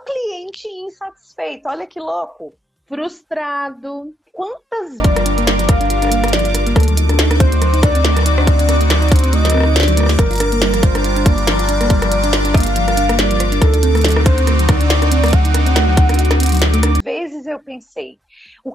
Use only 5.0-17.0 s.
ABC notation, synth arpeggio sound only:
X:1
M:4/4
L:1/16
Q:"Swing 16ths" 1/4=140
K:Gm
V:1 name="Synth arpeggio sound"
F, F D B, G, F, F D F D B, G, F, F D B, | A, ^F, E D E D C A, F, E D C A, F, E D | E D C A, ^F, E D C A, F, C E D F, A, A, | F, F D B, G, F, F D F D B, G, F, F D B, |
G, F, F D F D B, G, F, F D B, G, F, F D | E D C A, ^F, E D C A, F, E D E D C A, | ^F, E D C A, F, E D E D C F, ^F A, D D |]